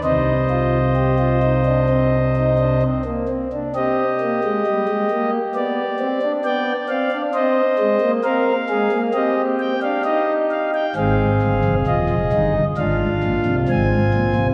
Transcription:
0.04 C2 C3 D#4 C5 D#5
0.50 F4
0.96 G4
1.19 F4
1.42 D#4
1.66 D4
1.89 C4
2.36 D#4
2.58 D4
2.82 C4
3.05 A#3
3.28 C4
3.52 D4
3.75 C4 G4 D#5
4.21 A#3
4.44 G#3
4.67 G3
4.89 G#3
5.11 A#3
5.55 B3 D5
6.00 C4
6.22 D4
6.44 B3 D5 G5
6.89 C4 F5
7.11 D4
7.34 C4 C5 D#5
7.79 G#3
8.01 A#3
8.24 C4 A#4 F5
8.69 G#3 G#4
8.92 A#3
9.14 C4 G4 D#5
9.60 G5
9.82 D4 F5
10.04 D#4 D#5
10.51 F5
10.74 G5
10.96 G#1 G#2 C4 G#4 F5
11.42 G1 G2
11.65 F1 F2
11.87 D#1 D#2 F4 D#5
12.09 F1 F2
12.32 G1 G2 D#4
12.77 G#1 G#2 D4 F4 F5
13.23 A#1 A#2
13.46 C2 C3
13.69 G#1 G#2 C4 G#5
14.13 A#1 A#2
14.36 C2 C3

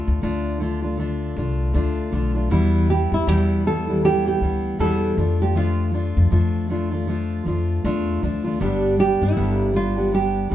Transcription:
Already playing: D3 A3 D4 F4
0.08 D2
0.21 D2 D3 A3 D4 F4
0.60 D3 A3 D4 F4
0.82 A3 D4 F4
0.97 D3 A3 D4 F4
1.36 C2 D3 A3 D4 F4
1.73 D2 D3 A3 D4 F4
2.12 B1 D3 A3 D4 F4
2.35 A3 D4 F4
2.50 E2 B2 E3 G3 B3 E4
2.88 E3 G3 B3 E4 G4
3.12 E2 E4
3.27 E2 B2 E3 G3 B3 E4 G4
3.65 E3 G3 B3 E4 A4
3.87 E3 G3 B3 E4
4.03 E3 G3 B3 E4 G4
4.27 G4
4.41 D2 E3 G3 B3 E4
4.79 E2 B2 E3 G3 B3 E4 A4
5.17 F2 F3 A3 D4 F4
5.40 A3 D4 F4 G4
5.55 F3 A3 D4 F4
5.92 F3 A3 D4 F4
6.17 F2
6.30 F2 F3 A3 D4 F4
6.69 F3 A3 D4 F4
6.91 A3 D4 F4
7.07 F3 A3 D4 F4
7.45 F2 F3 A3 D4 F4
7.84 E2 A3 D4 F4
8.22 D2 F3 A3 D4 F4
8.44 A3 D4 F4
8.60 G1 G2 D3 G3 B3 D4 G4
8.97 G3 B3 D4 G4
9.22 G1 E4
9.35 G1 G2 D3 G3 B3 D4 G4
9.73 G3 B3 D4 F4 G4
9.96 G3 B3 D4 G4
10.12 G3 B3 D4 G4
10.49 F1 G3 B3 D4

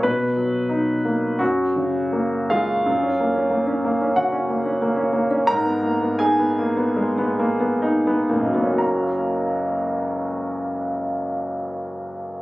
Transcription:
0.03 B2 B4
0.37 F#3
0.69 D#4
1.05 A#3
1.39 F#2 F#4
1.76 C#3
2.13 A#3
2.50 G#3 F4 F5
2.86 F#2
3.03 C#4
3.20 A#3
3.35 C#4
3.50 A#3
3.67 C#4
3.85 A#3
4.01 C#4
4.16 C#3 F#4 F#5
4.32 C#4
4.50 A#3
4.66 C#4
4.82 A#3
4.96 C#4
5.13 A#3
5.31 C#4
5.47 G#2 A#4 A#5
5.65 B3
5.83 A#3
6.01 B3
6.19 D#4 G#4 G#5
6.39 B3
6.59 A#3
6.77 B3
6.96 G#3
7.18 B3
7.40 A#3
7.60 B3
7.82 D#4
8.07 B3
8.30 F#1 A#3
8.39 C#2
8.47 F#3
8.54 A#3 B3
8.63 C#4
8.72 F#4
8.78 A#5

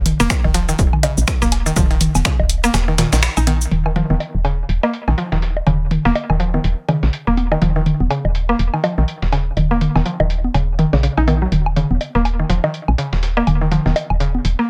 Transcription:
Already playing: D#1
0.06 closed hi-hat, mid tom
0.20 D#1 A#3, high conga, shaker
0.30 finger snap, kick, snare, closed hi-hat, high woodblock, shaker
0.44 D#1 D#3, high bongo
0.54 F3, closed hi-hat, shaker
0.69 D#3, shaker
0.79 D#1, kick, closed hi-hat, shaker
0.93 mid tom, high woodblock
1.03 C#3, closed hi-hat, high bongo
1.18 A#1, shaker
1.28 finger snap, kick, snare, closed hi-hat, shaker
1.42 D#1 A#3, snare, shaker
1.52 snare, closed hi-hat, high woodblock
1.66 D#3, shaker
1.76 D#1 F3, kick, closed hi-hat, mid tom, high bongo, shaker
1.91 D#3, closed hi-hat
2.01 closed hi-hat, mid tom, shaker
2.15 D#1, snare, high conga, high woodblock, shaker
2.25 C#3, finger snap, kick, snare, closed hi-hat, shaker
2.39 D#1, high bongo
2.49 closed hi-hat, shaker
2.64 A#3, high conga, shaker
2.74 D#1, snare, closed hi-hat, high woodblock, shaker
2.88 D#3
2.98 A#2, snare, closed hi-hat, mid tom, shaker
3.13 A#1 D#3, snare, closed hi-hat, high bongo, shaker
3.23 finger snap, snare, closed hi-hat, shaker
3.37 A#1 D#4, high woodblock, shaker
3.47 D#3, closed hi-hat, high conga
3.61 shaker
3.71 D#1, closed hi-hat, mid tom
3.86 D#3, high woodblock
3.96 F3, closed hi-hat, mid tom
4.10 D#1 D#3, high conga
4.20 closed hi-hat, high bongo
4.35 D#1
4.45 C#3, closed hi-hat, high woodblock
4.69 D#1, closed hi-hat
4.83 A#3, high bongo
4.93 closed hi-hat
5.08 A#1 D#3, high woodblock
5.18 F3, closed hi-hat
5.32 D#1 D#3, snare
5.42 snare, closed hi-hat
5.57 high bongo
5.67 D#1 C#3, closed hi-hat, mid tom, high woodblock
5.91 closed hi-hat, mid tom
6.05 D#1 A#3, snare, high conga
6.15 closed hi-hat, high bongo
6.30 D#1 D#3, high woodblock
6.40 F3, closed hi-hat
6.54 D#3, high conga
6.64 D#1, closed hi-hat
6.89 C#3, closed hi-hat, mid tom, high bongo, high woodblock
7.03 A#1, snare
7.13 closed hi-hat
7.27 D#1 A#3
7.37 closed hi-hat, high conga
7.52 D#3, high bongo, high woodblock
7.62 D#1 F3, closed hi-hat, mid tom
7.76 D#3
7.86 closed hi-hat, mid tom
8.00 D#1, high conga
8.10 C#3, closed hi-hat, high woodblock
8.25 D#1, high bongo
8.35 closed hi-hat
8.49 A#3
8.59 D#1, closed hi-hat
8.74 D#3, high woodblock
8.84 F3, closed hi-hat, high bongo
8.98 A#1 D#3
9.08 closed hi-hat
9.22 D#1, snare
9.32 C#3, snare, closed hi-hat, high woodblock
9.57 D#1, closed hi-hat, mid tom, high bongo
9.71 A#3
9.81 closed hi-hat, mid tom
9.95 D#1 D#3, snare, high conga, high woodblock
10.06 F3, closed hi-hat
10.20 D#1 D#3, high bongo
10.30 closed hi-hat
10.44 high conga
10.54 D#1 C#3, closed hi-hat, high woodblock
10.79 D#3, closed hi-hat, mid tom
10.93 A#1 C#3, snare, high bongo
11.03 C#3, closed hi-hat
11.17 A#1 D#4, high woodblock
11.28 D#3, closed hi-hat, high conga
11.42 F#3
11.52 D#1, closed hi-hat, mid tom
11.66 high woodblock
11.76 C#3, closed hi-hat, mid tom
11.91 D#1, high conga
12.01 closed hi-hat, high bongo
12.15 D#1 A#3
12.25 closed hi-hat, high woodblock
12.39 D#3
12.50 D#1 F3, closed hi-hat
12.64 D#3, high bongo
12.74 closed hi-hat
12.88 A#1, high woodblock
12.98 C#3, closed hi-hat
13.13 D#1, snare
13.23 snare, closed hi-hat
13.37 A#3, high bongo
13.47 D#1, closed hi-hat, mid tom, high woodblock
13.61 D#3
13.71 F3, closed hi-hat, mid tom
13.86 D#1 D#3, snare, high conga
13.96 closed hi-hat, high bongo
14.10 D#1, high woodblock
14.20 C#3, closed hi-hat
14.35 high conga
14.45 D#1, closed hi-hat
14.59 A#3

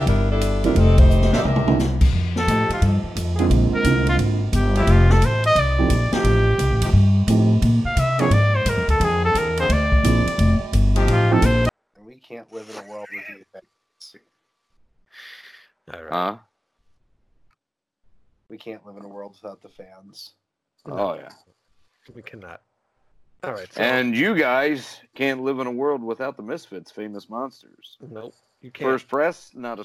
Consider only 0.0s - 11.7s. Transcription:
0.06 G1 G3 D4 E4 A#4, kick, ride
0.31 G3 D4 E4 A4
0.41 hi-hat pedal, ride
0.64 D#3 G3 A3 C4 D4 E4 F4 A#4, ride
0.75 F1 G3 C4 D#4 A4, kick, ride
0.98 A3 D#4 G4 C5, kick, ride
1.10 hi-hat pedal
1.22 snare
1.32 A#1 A#3 D4 D#4 G4 A#4 C5 D5 E5, snare
1.44 C2 D4 G4 A#4 E5, mid tom
1.56 mid tom
1.67 D3 G3 A#3 C4 E4, mid tom
1.79 snare, hi-hat pedal
2.01 kick, crash
2.13 F2, kick
2.36 A4, snare
2.46 A2 F3 A3 D#4 G4, kick, hi-hat pedal, ride
2.69 F4, muted upright bass stroke, ride
2.81 G2 F3 A3 D#4 A4, kick, ride
3.03 muted upright bass stroke
3.15 F2, kick, hi-hat pedal, ride
3.36 D3 G#3 A#3 C4 G#4, ride
3.40 C4 F4
3.50 A#1, kick, ride
3.72 A#4, muted upright bass stroke
3.84 C2 D3 G#3 A#3 C4 F4, kick, hi-hat pedal, ride
4.07 F4, ride
4.18 G#1, kick, ride
4.52 G1 G4, kick, hi-hat pedal, ride
4.75 F3 A3 D#4 E4 G4, ride
4.87 F1, kick, ride
4.91 F4
5.10 A4, snare
5.21 A1, kick, hi-hat pedal, ride
5.25 C5
5.44 D#5, ride
5.55 C2, kick, ride
5.59 D5
5.78 F3 A3 C4 D#4 G4
5.89 A#1, kick, hi-hat pedal, ride
6.12 F3 A3 D#4 G4, muted upright bass stroke, snare, ride
6.24 A1, kick, ride
6.58 C2, kick, hi-hat pedal, ride
6.70 A1
6.82 F1 F3 A3 D#4 G4, ride
6.93 G2, kick
7.27 A2 F3 A3 C4 D#4 G4, kick, hi-hat pedal, ride
7.62 A#2, kick, ride
7.84 F5, muted upright bass stroke
7.96 C3 E5, kick, hi-hat pedal, ride
8.18 D3 F3 A#3 C4 D4 G#4 C#5, ride
8.30 G#2 D5, kick, ride
8.55 C5
8.65 G#2 A#4, kick, hi-hat pedal, ride
8.76 F2
8.88 D2 A4, ride
9.00 F2 D3 A#3 C4 G#4, kick, ride
9.04 G#4
9.25 A4
9.34 E2 A#4, kick, hi-hat pedal, ride
9.57 D3 A#3 C4 G#4 C5, ride
9.69 D2 D5, kick, ride
9.92 kick
10.04 A#1 F3 A#3 C4 D4 G#4, kick, hi-hat pedal, ride
10.26 muted upright bass stroke, ride
10.38 F1, kick, ride
10.60 muted upright bass stroke
10.73 G1, kick, hi-hat pedal, ride
10.96 F3 A3 D#4 G4, ride
11.07 A1, kick, ride
11.12 F4
11.31 F3 A3 C4 D#4 G4 A4
11.42 A#1 C5, kick, hi-hat pedal, ride
11.65 F3 A3 D#4 G4, ride

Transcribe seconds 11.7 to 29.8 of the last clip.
And we can't live in a world with you. All right. Huh? We can't live in a world without the fans. Oh, yeah. we cannot. All right. So, And you guys can't live in a world without the Misfits, famous monsters. nope, you can't. First press, not a